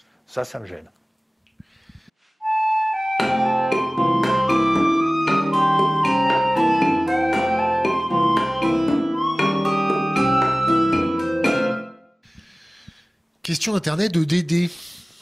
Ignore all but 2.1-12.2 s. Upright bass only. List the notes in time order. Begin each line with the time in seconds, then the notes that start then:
3.20 F1
3.97 C2
4.75 D#2
6.04 C2
6.82 F2
8.10 C2
8.88 D#2
10.16 C2
10.92 F2
11.44 F1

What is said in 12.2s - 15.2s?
Question Internet de Dédé.